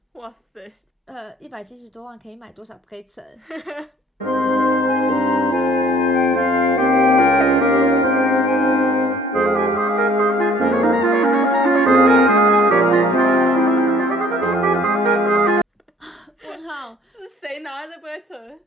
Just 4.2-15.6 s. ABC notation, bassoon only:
X:1
M:3/4
L:1/8
Q:1/4=142
K:Ab
V:1 name="Bassoon" clef=bass
A,,4 G,,2 | F,,6 | E,,2 D,,2 E,,2 | A,,4- A,, z |
[K:Fm] F,,2 z4 | F,,2 z4 | F,,2 z2 B,,2 | C,2 z4 |
F,,2 z4 |]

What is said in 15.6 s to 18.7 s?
问号 是谁拿的 plate？